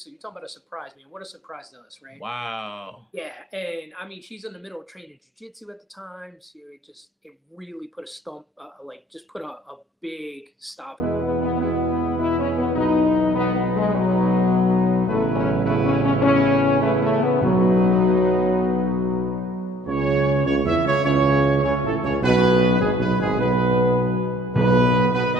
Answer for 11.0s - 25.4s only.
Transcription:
Already playing: tuba E2
11.00 trombone section B2 G#3, french horn section G#3, trumpet section E4 B4
11.21 french horn section B3
11.41 french horn section B3
11.59 trombone section B2 G#3, french horn section B3, trumpet section E4 B4
12.17 trombone section B2 G#3, french horn section E4, trumpet section E4 B4
12.39 french horn section C#4
12.58 french horn section B3
12.75 tuba B1, trombone section B2 B3, french horn section D#4, trumpet section D#4 B4
13.34 trombone section B2 B3, french horn section B3, trumpet section D#4 B4
13.55 french horn section B3
13.75 french horn section G#3
13.92 trombone section B2 B3, french horn section F#3, trumpet section D#4 B4
15.06 tuba A1, trombone section C#3 B3, french horn section A3, trumpet section E4 B4
15.35 french horn section C#4
15.64 trombone section C#3 B3, french horn section A3, trumpet section E4 B4
15.84 french horn section C#4
16.03 french horn section C#4
16.21 trombone section C#3 B3, french horn section C#4, trumpet section E4 B4
16.81 trombone section C#3 B3, french horn section A3, trumpet section E4 B4
17.02 french horn section A3
17.21 french horn section B3
17.41 tuba B1, trombone section B2 B3, timpani B2, french horn section F#3, trumpet section D#4 B4
19.85 tuba C#2, trombone section C#3, french horn section C#4, trumpet section C#5
20.46 tuba C#2, trombone section C#3, french horn section C#4, trumpet section C#5
20.64 tuba E2, trombone section E3, french horn section E4, trumpet section E5
20.84 tuba C#2, trombone section C#3, french horn section C#4, trumpet section C#5
21.04 tuba C#2, trombone section C#3, french horn section C#4, trumpet section C#5
21.63 tuba C#2, trombone section C#3, french horn section C#4, trumpet section C#5
21.83 tuba A1, trombone section A2, french horn section A3, trumpet section A4
22.03 tuba C#2, trombone section C#3, french horn section C#4, trumpet section C#5
22.22 tuba B1, trombone section B2, french horn section B3, trumpet section B4
22.80 tuba G#1, trombone section G#2, french horn section G#3, trumpet section G#4
22.99 tuba B1, trombone section B2, french horn section B3, trumpet section B4
23.19 tuba G#1, trombone section G#2, french horn section G#3, trumpet section G#4
23.39 tuba B1, trombone section B2, french horn section B3, trumpet section B4
24.55 tuba B1, trombone section B2, timpani B2, french horn section B3, trumpet section B4
25.14 trombone section B2, french horn section B3, trumpet section B4
25.33 trombone section D#3, french horn section D#4, trumpet section D#5

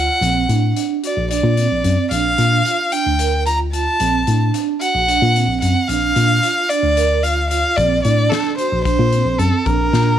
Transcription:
Already playing: vibraphone F4, violin F#5
0.22 tine electric piano A#1, vibraphone C4, closed hi-hat
0.49 tine electric piano A2, vibraphone D4, closed hi-hat
0.76 vibraphone D4, closed hi-hat
1.03 vibraphone F#4, violin D5, closed hi-hat
1.17 tine electric piano A#1
1.31 vibraphone D4, violin D5, closed hi-hat
1.43 tine electric piano A#2
1.57 vibraphone C4, closed hi-hat
1.71 tine electric piano A#1
1.84 tine electric piano F#2, vibraphone C4, closed hi-hat
2.11 tine electric piano A#1, vibraphone D4, violin F5, closed hi-hat
2.38 tine electric piano A#2, vibraphone D4, closed hi-hat
2.65 vibraphone F4, closed hi-hat
2.92 vibraphone D4, violin G5, closed hi-hat
3.06 tine electric piano D2
3.19 vibraphone A#4, closed hi-hat
3.46 vibraphone F4, violin A#5, closed hi-hat
3.73 vibraphone F4, violin A5, closed hi-hat
3.99 tine electric piano A#1, vibraphone C4, closed hi-hat
4.27 tine electric piano A2, vibraphone D4, closed hi-hat
4.53 vibraphone D4, closed hi-hat
4.80 vibraphone F#4, violin F#5, closed hi-hat
4.95 tine electric piano A#1
5.08 vibraphone D4, closed hi-hat
5.22 tine electric piano A#2
5.35 vibraphone C4, closed hi-hat
5.49 tine electric piano A#1
5.61 tine electric piano F#2, vibraphone C4, violin F#5, closed hi-hat
5.88 tine electric piano A#1, vibraphone D4, violin F5, closed hi-hat
6.16 tine electric piano A#2, vibraphone D4, closed hi-hat
6.43 vibraphone F4, closed hi-hat
6.69 vibraphone D4, violin D5, closed hi-hat
6.83 tine electric piano D2
6.97 vibraphone A#4, closed hi-hat
7.23 vibraphone F4, violin F5, closed hi-hat
7.50 vibraphone F4, violin F5, closed hi-hat
7.77 tine electric piano A#1, vibraphone C4, violin D5, kick, closed hi-hat
8.03 tine electric piano A2, vibraphone D4, violin D5, closed hi-hat
8.30 vibraphone D4, violin A4, snare, closed hi-hat
8.58 vibraphone F#4, violin C5, closed hi-hat
8.72 tine electric piano A#1
8.84 vibraphone D4, violin C5, kick, closed hi-hat
8.99 tine electric piano A#2
9.13 vibraphone C4, closed hi-hat
9.26 tine electric piano A#1
9.39 tine electric piano F#2, vibraphone C4, violin A4, closed hi-hat
9.65 tine electric piano A#1, vibraphone D4, violin A#4, kick, closed hi-hat
9.93 tine electric piano A#2, vibraphone D4, snare

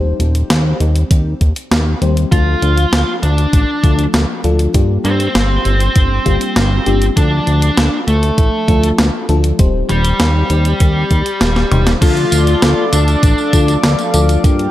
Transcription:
Already playing: analog synth bass D#1, fm electric piano G3 C4 D#4 G4 C5
0.20 analog synth bass D#1, closed hi-hat
0.35 closed hi-hat
0.50 analog synth bass D#2, snare, closed hi-hat
0.80 analog synth bass D#2, closed hi-hat
0.96 closed hi-hat
1.11 analog synth bass D#2, kick, closed hi-hat
1.41 analog synth bass D#2, kick, closed hi-hat
1.56 closed hi-hat
1.71 analog synth bass D#2, snare, closed hi-hat
2.02 analog synth bass D#2, fm electric piano G3 C4 D#4 G4 C5, closed hi-hat
2.17 closed hi-hat
2.32 analog synth bass D2, fm electric piano F3 A3 D4 F4 A4, lead electric guitar F4, kick, closed hi-hat
2.62 analog synth bass D2, closed hi-hat
2.77 closed hi-hat
2.92 analog synth bass D2, snare, closed hi-hat
3.23 analog synth bass D2, lead electric guitar D4, closed hi-hat
3.38 closed hi-hat
3.53 analog synth bass A1, kick, closed hi-hat
3.83 analog synth bass D2, fm electric piano F3 A3 D4 F4 A4, kick, closed hi-hat
3.99 closed hi-hat
4.14 analog synth bass D2, snare, closed hi-hat
4.44 analog synth bass D2, fm electric piano F3 A3 D4 F4 A4, closed hi-hat
4.59 closed hi-hat
4.74 analog synth bass G2, fm electric piano G3 A#3 D4 F4 G4, kick, closed hi-hat
5.05 analog synth bass G2, lead electric guitar C4, closed hi-hat
5.20 closed hi-hat
5.35 analog synth bass G1, snare, closed hi-hat
5.65 analog synth bass G1, closed hi-hat
5.80 closed hi-hat
5.96 analog synth bass G1, kick, closed hi-hat
6.26 analog synth bass G1, fm electric piano G3 A#3 D4 F4 G4, kick, closed hi-hat
6.41 closed hi-hat
6.56 analog synth bass G1, snare, closed hi-hat
6.86 analog synth bass G1, fm electric piano G3 A#3 D4 F4 G4, closed hi-hat
7.02 closed hi-hat
7.17 analog synth bass D2, fm electric piano F3 A3 D4 F4 A4, lead electric guitar D4, kick, closed hi-hat
7.47 analog synth bass D2, closed hi-hat
7.62 closed hi-hat
7.77 analog synth bass D2, snare, closed hi-hat
8.08 analog synth bass D2, lead electric guitar A3, closed hi-hat
8.23 closed hi-hat
8.38 analog synth bass A1, kick, closed hi-hat
8.68 analog synth bass D2, fm electric piano F3 A3 D4 F4 A4, kick, closed hi-hat
8.83 closed hi-hat
8.98 analog synth bass D2, snare, closed hi-hat
9.29 analog synth bass D2, fm electric piano F3 A3 D4 F4 A4, closed hi-hat
9.44 closed hi-hat
9.59 analog synth bass D#1, fm electric piano G3 C4 D#4 G4 C5, kick, closed hi-hat
9.89 analog synth bass D#1, lead electric guitar G3, closed hi-hat
10.05 closed hi-hat
10.20 analog synth bass D#2, snare, closed hi-hat
10.50 analog synth bass D#2, closed hi-hat
10.65 closed hi-hat
10.80 analog synth bass D#2, kick, closed hi-hat
11.11 analog synth bass D#2, kick, closed hi-hat
11.26 closed hi-hat
11.41 analog synth bass D#1, snare, closed hi-hat
11.56 snare
11.71 analog synth bass D#1, fm electric piano G3 C4 D#4 G4 C5, closed hi-hat, mid tom
11.87 snare, closed hi-hat
12.02 analog synth bass D2, fm electric piano F3 A3 D4 F4 A4, lead electric guitar F4, analog synth pad A4 D5 F5 D6, kick, closed hi-hat, crash, tambourine
12.17 closed hi-hat
12.32 analog synth bass D2, closed hi-hat, tambourine
12.47 closed hi-hat, tambourine
12.62 analog synth bass D2, snare, closed hi-hat, tambourine
12.92 analog synth bass D2, lead electric guitar D4, closed hi-hat, tambourine
13.08 closed hi-hat, tambourine
13.23 analog synth bass A1, kick, closed hi-hat, tambourine
13.38 tambourine
13.53 analog synth bass D2, fm electric piano F3 A3 D4 F4 A4, kick, closed hi-hat, tambourine
13.68 closed hi-hat, tambourine
13.83 analog synth bass D2, snare, closed hi-hat, tambourine
13.99 closed hi-hat, tambourine
14.14 analog synth bass D2, fm electric piano F3 A3 D4 F4 A4, closed hi-hat, tambourine
14.29 closed hi-hat, tambourine
14.44 analog synth bass G2, fm electric piano G3 A#3 D4 F4 G4, analog synth pad A#4 G5 D6, kick, closed hi-hat, tambourine
14.59 closed hi-hat

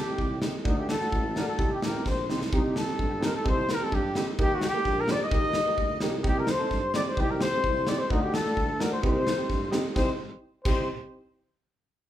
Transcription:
Already playing: accordion G4
0.00 cornet G4
0.07 upright piano C4 D#4 G4
0.18 tuba C2, kick
0.42 upright piano C4 D#4 G4, snare
0.64 tuba D2, upright piano A3 D4 F#4, cornet D#4, accordion D#4, kick
0.78 cornet G4, accordion G4
0.89 cornet A4, accordion A4, snare
1.00 upright piano A3 D4 F#4, snare
1.12 tuba A1, kick
1.36 upright piano A3 D4 F#4, cornet A#4, snare
1.48 cornet A4, accordion A4
1.58 tuba C2, upright piano C4 D#4 G4, kick
1.71 cornet G4, accordion G4
1.82 tuba A1, cornet A#4, snare
1.95 upright piano C4 D#4 G4
2.06 tuba A#1, accordion C5, cornet C5, kick, snare
2.29 tuba C2, upright piano C4 D#4 G4, snare
2.42 snare
2.53 tuba C2, upright piano C4 D#4 G4, cornet D#4, accordion D#4, kick
2.65 cornet G4
2.76 cornet A4, accordion A4, snare
2.86 upright piano C4 D#4 G4, snare
2.99 tuba G2, accordion A4, kick
3.08 accordion G4
3.13 accordion A4
3.20 upright piano C4 D#4 G4, snare
3.24 accordion A#4, cornet A#4
3.35 accordion A4, cornet A4
3.44 tuba C2, upright piano C4 D#4 G4, accordion C5, kick
3.49 cornet C5
3.69 accordion A#4, cornet A#4, snare
3.80 upright piano C4 D#4 G4, accordion A4, cornet A4
3.92 tuba G2, accordion G4, cornet G4, kick
4.15 upright piano C4 D#4 G4, snare
4.39 tuba D#2, upright piano A#3 D#4 G4, accordion G4, cornet G4, kick
4.54 cornet F#4
4.61 accordion G4, snare
4.67 cornet G4
4.74 upright piano A#3 D#4 G4
4.85 tuba A#1, kick, snare
4.98 accordion A#4, cornet A#4
5.08 upright piano A#3 D#4 G4, accordion C5 D5, cornet D5, snare
5.15 accordion D5
5.21 accordion D#5, cornet D#5
5.31 tuba D#2, upright piano A#3 D#4 G4, kick
5.53 snare
5.66 upright piano A#3 D#4 G4
5.78 tuba D2, kick
6.00 tuba C2, upright piano A#3 D#4 G4, snare
6.23 tuba C2, upright piano C4 D#4 G4, accordion G4, kick
6.27 cornet G4
6.38 accordion A#4, cornet A#4
6.47 accordion C5, cornet C5, snare
6.59 upright piano C4 D#4 A4
6.71 tuba G2, kick, snare
6.94 upright piano C4 D#4 G4, accordion D5, cornet D5, snare
7.05 cornet D5
7.09 cornet C5
7.17 tuba C2, upright piano C4 D#4 G4, accordion G4, cornet G4, kick
7.30 cornet A#4
7.41 accordion C5, cornet C5, snare
7.54 upright piano C4 D#4 G4
7.64 tuba C2, kick
7.87 upright piano C4 D#4 G4, cornet D5, accordion D5, snare
7.99 cornet C5, accordion C5
8.10 tuba D2, upright piano A3 D4 F#4, cornet D#4, accordion D#4, kick
8.22 cornet G4, accordion G4
8.34 cornet A4, accordion A4, snare
8.45 upright piano A3 D4 F#4, snare
8.57 tuba D2, kick
8.79 upright piano A3 D4 F#4, cornet A#4, accordion A#4, snare
8.91 cornet C5, accordion C5
9.02 tuba C2, upright piano C4 D#4 G4, cornet C5, accordion C5, kick
9.11 accordion A#4
9.18 accordion C5
9.27 snare
9.37 upright piano C4 D#4 G4
9.49 tuba G2, kick, snare
9.71 upright piano C4 D#4 G4, snare
9.95 tuba C2, upright piano C4 D#4 G4, cornet C5, accordion C5, kick, snare
10.63 tuba C2, upright piano C4 D#4 G4, cornet C5, accordion C5, kick, crash

